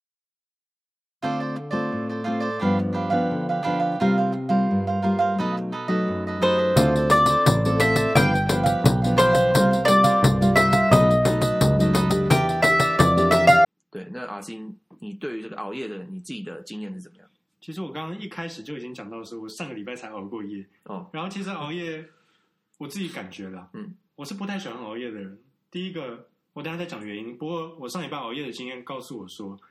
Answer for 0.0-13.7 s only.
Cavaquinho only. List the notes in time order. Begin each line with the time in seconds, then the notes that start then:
1.22 F4 A4 C5 D5
1.40 A4 C5 D5
1.56 muted cavaquinho stroke
1.71 A4 C5 D5
2.09 A4 C5 D5
2.24 F4 A4 C5 D5
2.40 A4 C5 D5
2.60 D4 G4 B4 F5
2.79 muted cavaquinho stroke
2.93 D4 G4 B4 F5
3.10 G4 B4 F5
3.49 G4 B4 F5
3.63 D4 G4 B4 F5
3.80 G4 B4 F5
4.00 F4 A#4 C5 F5
4.18 A#4 C5 F5
4.32 muted cavaquinho stroke
4.49 A#4 C5 F5
4.87 A#4 C5 F5
5.02 F4 A#4 C5 F5
5.19 A#4 C5 F5
5.38 D#4 A4 B4 D#5
5.57 muted cavaquinho stroke
5.72 D#4 A4 B4 D#5
5.88 A4 B4 D#5
6.27 A4 B4 D#5
6.42 D#4 A4 B4 D#5
6.58 A4 B4 D#5
6.77 F4 A4 C5 D5
6.96 A4 C5 D5
7.11 muted cavaquinho stroke
7.27 A4 C5 D5
7.65 A4 C5 D5
7.80 F4 A4 C5 D5
7.96 A4 C5 D5
8.16 D4 G4 B4 F5
8.33 muted cavaquinho stroke
8.48 D4 G4 B4 F5
8.63 G4 B4 F5
9.02 G4 B4 F5
9.17 D4 G4 B4 F5
9.33 G4 B4 F5
9.54 F4 A#4 C5 F5
9.71 A#4 C5 F5
9.88 muted cavaquinho stroke
10.04 A#4 C5 F5
10.42 A#4 C5 F5
10.57 F4 A#4 C5 F5
10.72 A#4 C5 F5
10.92 D#4 A4 B4 D#5
11.10 muted cavaquinho stroke
11.25 D#4 A4 B4 D#5
11.41 A4 B4 D#5
11.81 A4 B4 D#5
11.94 D#4 A4 B4 D#5
12.09 A4 B4 D#5
12.30 G4 A#4 D5 E5
12.49 A#4 D5 E5
12.63 muted cavaquinho stroke
12.80 A#4 D5 E5
13.18 A#4 D5 E5
13.33 G4 A#4 D5 E5
13.49 A#4 D5 E5